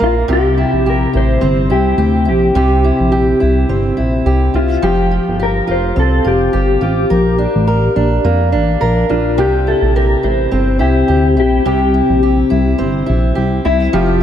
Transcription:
Already playing: F4 A#4
0.00 A#1 A#3 F4
0.28 C2 C3 G4
0.33 G4
0.58 E4
0.73 A#1
0.86 G4 A#4
1.13 A1 E4 C5
1.41 G1 C4
1.70 C2 E4 G4
1.98 D2 G4
2.25 A#1 E4 G4
2.55 C2 C3 G4
2.84 E4
3.00 A#1
3.12 G4
3.40 C2 E4
3.69 G1 C4
3.97 A#1 E4
4.26 C2 G4
4.54 C2 E4 F4
4.82 F1 F3 G4
5.11 F4
5.28 G1
5.40 G4 A#4
5.67 F1 F4 C5
5.96 C2 C4 A4
6.24 F1 F4 G4
6.53 G1 G4
6.81 A1 F4 G4
7.10 A#1 A#4
7.38 D4
7.56 A1
7.67 A#4
7.96 A#1 D4
8.25 F2 A#3
8.52 A1 D4
8.81 A#1 A#4
9.09 A#1 D4 F4
9.38 C2 C3 G4
9.67 E4 A4
9.82 A#1
9.96 G4 A#4
10.23 A1 E4 C5
10.52 G1 C4
10.79 C2 E4 G4
11.08 D2 G4
11.37 A#1 E4 G4
11.65 C2 C3 G4
11.94 E4
12.10 A#1
12.23 G4
12.50 C2 E4
12.78 G1 C4
13.06 A#1 E4
13.35 C2 G4
13.65 C2 E4
13.93 F1 F3 F4 G4

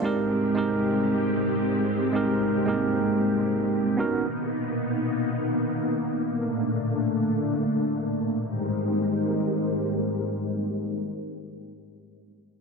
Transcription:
Already playing: D5
0.02 G#3 C4 D#4 G4 A#4
0.54 G#3 C4 D#4 G4 A#4
2.13 G#3 C4 D#4 G4 A#4
2.66 G#3 A#3 D#4 G4 A#4
2.73 C4
3.97 A#3 B3 C#4 D#4 F#4 A#4
6.35 A3 D4
8.46 G#3 D#4 G4 A#4 C5

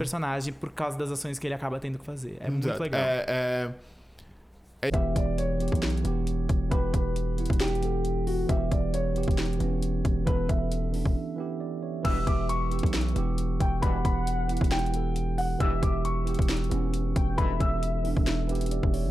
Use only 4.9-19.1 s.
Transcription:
4.92 E1 E3 B3 E5, kick, closed hi-hat
4.96 G4
5.16 E1 D5, kick, closed hi-hat
5.38 C#5, closed hi-hat
5.58 E3 B3, closed hi-hat
5.62 G4
5.68 closed hi-hat
5.72 B1, kick, closed hi-hat
5.83 snare, closed hi-hat
5.90 closed hi-hat
5.97 closed hi-hat
6.03 E1 E3 B3, closed hi-hat
6.07 G4
6.27 closed hi-hat
6.49 E1, kick, closed hi-hat
6.70 E1 E3 B3 B4, kick, closed hi-hat
6.74 G4
6.94 E1 B4, kick, closed hi-hat
7.16 closed hi-hat
7.36 E3 B3, closed hi-hat
7.40 E4
7.46 closed hi-hat
7.50 E1, kick, closed hi-hat
7.60 G4, snare, closed hi-hat
7.68 closed hi-hat
7.75 closed hi-hat
7.81 E3 B3, closed hi-hat
7.85 A4
8.05 closed hi-hat
8.27 F#4, open hi-hat
8.47 E1 E3 B3 E5, kick, closed hi-hat
8.51 G4
8.71 E1 D5, kick, closed hi-hat
8.94 C#5, closed hi-hat
9.14 E3 B3 G4, closed hi-hat
9.23 closed hi-hat
9.28 E1, kick, closed hi-hat
9.38 snare, closed hi-hat
9.46 closed hi-hat
9.53 closed hi-hat
9.58 E1 E3 B3, closed hi-hat
9.62 C#4
9.82 closed hi-hat
10.05 E1, kick, closed hi-hat
10.25 E1 E3 B3 A4 B4, kick, closed hi-hat
10.49 E1 E5, kick, closed hi-hat
10.72 closed hi-hat
10.92 E3 B3, open hi-hat
10.96 D4
11.06 E1, kick
11.36 E3 B3 E5
11.40 G4
11.60 D5
11.83 C#5
12.03 E1 G2 B2 E3 B3 E5 E6, kick, closed hi-hat, crash
12.07 G4
12.27 E1 D6, kick, closed hi-hat
12.49 C#6, closed hi-hat
12.69 E3 B3, closed hi-hat
12.73 G4
12.79 closed hi-hat
12.83 B1, kick, closed hi-hat
12.94 snare, closed hi-hat
13.01 closed hi-hat
13.09 closed hi-hat
13.14 E1 E3 B3 G4, closed hi-hat
13.38 closed hi-hat
13.60 E1 G5, kick, closed hi-hat
13.81 E1 G2 B2 E3 B3 F#5 B5, kick, closed hi-hat
13.85 G4
14.05 E1 B5, kick, closed hi-hat
14.27 closed hi-hat
14.47 E3 B3, closed hi-hat
14.51 E4
14.57 closed hi-hat
14.61 E1, kick, closed hi-hat
14.71 G5, snare, closed hi-hat
14.79 closed hi-hat
14.86 closed hi-hat
14.92 E3 B3 A4, closed hi-hat
15.16 closed hi-hat
15.38 F#5, open hi-hat
15.58 E1 G2 B2 E3 B3 E5 E6, kick, closed hi-hat
15.62 G4
15.83 E1 D6, kick, closed hi-hat
16.05 C#6, closed hi-hat
16.25 E3 B3 G4, closed hi-hat
16.34 closed hi-hat
16.39 E1, kick, closed hi-hat
16.49 snare, closed hi-hat
16.57 closed hi-hat
16.64 closed hi-hat
16.69 E1 E3 B3 C#4, closed hi-hat
16.94 closed hi-hat
17.16 E1 G5, kick, closed hi-hat
17.36 E1 G2 B2 E3 B3 A4 E5 B5, kick, closed hi-hat
17.60 E1 E6, kick, closed hi-hat
17.83 closed hi-hat
18.03 E3 B3, open hi-hat
18.07 D4
18.17 E1, kick
18.27 snare, closed hi-hat
18.47 E3 B3 G4 E5, closed hi-hat
18.55 closed hi-hat
18.61 closed hi-hat
18.66 closed hi-hat
18.71 D5, closed hi-hat
18.83 E1, kick
18.94 C#5, open hi-hat
19.06 G1

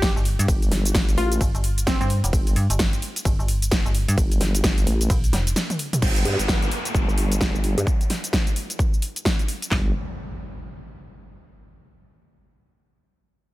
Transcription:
Already playing: G1 G4
0.02 kick, snare, ride, shaker
0.16 G1, shaker
0.25 open hi-hat
0.39 G2, closed hi-hat, shaker
0.48 G1, kick, ride, shaker
0.62 closed hi-hat, shaker
0.71 G1, snare, open hi-hat
0.85 closed hi-hat, shaker
0.95 G1, kick, snare, ride, shaker
1.09 closed hi-hat, shaker
1.18 A1 F4, open hi-hat
1.32 closed hi-hat, shaker
1.41 G1, kick, ride, shaker
1.55 G1, closed hi-hat, shaker
1.64 open hi-hat
1.78 closed hi-hat, shaker
1.87 C4, kick, snare, ride, shaker
2.01 G2 C4, closed hi-hat, shaker
2.10 open hi-hat
2.24 F1, closed hi-hat, shaker
2.33 G1, kick, ride, shaker
2.47 closed hi-hat, shaker
2.56 G2, open hi-hat
2.70 G1, closed hi-hat, shaker
2.79 kick, snare, ride, shaker
2.93 closed hi-hat, shaker
3.02 open hi-hat
3.16 closed hi-hat, shaker
3.25 G1, kick, ride, shaker
3.39 G1, shaker
3.48 open hi-hat
3.62 closed hi-hat, shaker
3.71 kick, snare, ride, shaker
3.85 G1, shaker
3.95 open hi-hat
4.08 G2, closed hi-hat, shaker
4.18 G1, kick, ride, shaker
4.32 closed hi-hat, shaker
4.41 G1, snare, open hi-hat
4.55 closed hi-hat, shaker
4.64 G1, kick, snare, ride, shaker
4.78 closed hi-hat, shaker
4.87 A1, open hi-hat
5.01 closed hi-hat, shaker
5.10 A#1, kick, ride, shaker
5.24 closed hi-hat, shaker
5.33 F1, snare, open hi-hat
5.47 closed hi-hat, shaker
5.56 snare, ride, shaker
5.70 closed hi-hat, mid tom, shaker
5.79 open hi-hat
5.93 closed hi-hat, mid tom, shaker
6.02 G1, kick, crash, downlifter, shaker
6.16 closed hi-hat, shaker
6.25 G2, open hi-hat
6.39 G1, closed hi-hat, shaker
6.48 kick, snare, shaker
6.62 closed hi-hat, shaker
6.71 open hi-hat
6.85 closed hi-hat, shaker
6.95 G1, kick, shaker
7.08 G1, shaker
7.18 open hi-hat
7.32 closed hi-hat, shaker
7.41 kick, snare, shaker
7.55 G1, shaker
7.64 open hi-hat
7.78 G2, closed hi-hat, shaker
7.87 kick, shaker
8.01 closed hi-hat, shaker
8.10 snare, open hi-hat
8.24 closed hi-hat, shaker
8.33 kick, snare, shaker
8.47 closed hi-hat, shaker
8.56 open hi-hat
8.70 closed hi-hat, shaker
8.79 kick, shaker
8.94 shaker
9.02 open hi-hat
9.16 closed hi-hat, shaker
9.25 kick, snare, shaker
9.39 closed hi-hat, shaker
9.48 open hi-hat
9.62 closed hi-hat, shaker
9.71 G1, kick, snare, clap, impact

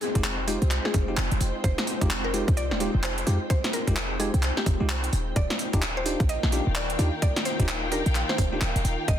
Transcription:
Already playing: G#3 C4 D#4 F4 C5 G5
0.01 G#4, open hi-hat
0.15 F1 G#3 D#4 F4 G4, kick, closed hi-hat
0.24 clap, closed hi-hat
0.47 G#3 D#4 F4 G4, open hi-hat
0.62 C2, closed hi-hat
0.71 clap, closed hi-hat
0.85 G#4, snare
0.94 F1, kick, open hi-hat
1.08 G#3 D#4 F4 G4
1.17 F1, clap, open hi-hat
1.31 F1, closed hi-hat
1.41 F1, open hi-hat
1.64 F1 C5, kick, closed hi-hat
1.78 snare, closed hi-hat
1.87 open hi-hat
2.01 F1 G#3 D#4 F4 G4, kick, closed hi-hat
2.11 clap, closed hi-hat
2.24 A#4
2.34 G#3 D#4 F4 G4, open hi-hat
2.48 C2, kick, closed hi-hat
2.57 D5, closed hi-hat
2.71 D#1, snare
2.80 G#3 D#4 F4 G4, open hi-hat
2.94 F1
3.04 C5, clap, closed hi-hat
3.18 closed hi-hat
3.27 F2 G#3 D#4 F4 G4, open hi-hat
3.50 C5, kick, closed hi-hat
3.64 snare, closed hi-hat
3.73 A#4, open hi-hat
3.87 F1 G#3 D#4 F4 G4, kick, closed hi-hat
3.97 clap, closed hi-hat
4.20 G#3 D#4 F4 G4 G#4, open hi-hat
4.34 C2, closed hi-hat
4.43 clap, closed hi-hat
4.57 G4, snare
4.66 F1, kick, open hi-hat
4.80 C2 G#3 D#4 F4 G4
4.90 clap, open hi-hat
5.04 closed hi-hat
5.13 D#1, open hi-hat
5.36 D#1 D#3 A#3 D#4 F4 D5, kick, closed hi-hat
5.50 A#4 F5, snare, closed hi-hat
5.59 open hi-hat
5.73 D#1 D4 D#4 F4 G4, kick, closed hi-hat
5.82 clap, closed hi-hat
5.96 C5 G5
6.06 D4 D#4 F4 G4, open hi-hat
6.20 A#1, kick, closed hi-hat
6.29 D#5, closed hi-hat
6.43 A#1, snare
6.52 D4 D#4 F4 G4, open hi-hat
6.67 D#1
6.76 D5, clap, closed hi-hat
6.90 closed hi-hat
6.99 D#2 D4 D#4 F4 G4, open hi-hat
7.22 D5, kick, closed hi-hat
7.36 snare, closed hi-hat
7.45 C5, open hi-hat
7.60 D#1 D4 D#4 F4 G4, kick, closed hi-hat
7.69 clap, closed hi-hat
7.92 D4 D#4 F4 G4 A#4, open hi-hat
8.06 A#1, closed hi-hat
8.15 clap, closed hi-hat
8.29 C5, snare
8.38 D#1, kick, open hi-hat
8.53 D4 D#4 F4 G4
8.62 D#1, clap, open hi-hat
8.76 D#1, closed hi-hat
8.85 D#1, open hi-hat
9.08 D#1 D#5, kick, closed hi-hat

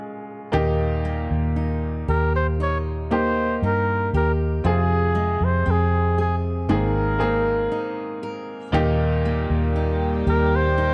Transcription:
Already playing: G#3 C#4 F4
0.52 D#2 A#2 D#3 A#3 D#4 G4
1.05 A#3
1.31 D#2
1.56 D#4
2.08 D#2 G4 A#4
2.36 C5
2.60 D#4 C#5
3.11 A#3 D#4 G4 C5
3.62 G2 D#4 A#4
4.13 D#2 G4 A#4
4.64 F2 C3 C4 F4 G#4
5.15 G#3
5.41 F2 C5
5.66 F2 C4
5.71 G#4
6.18 G#4
6.69 G#1 G#2 D#3 G#3 A#3 C4 G#4
6.73 A#4
7.19 A#3 C4 G#4
7.72 D#4
8.23 A#4
8.72 D#2 A#2 D#3 G3 A#3 D#4 G4
9.25 A#3
9.50 D#2
9.76 D#4
10.27 D#2 G4 A#4
10.56 C5
10.78 D#4

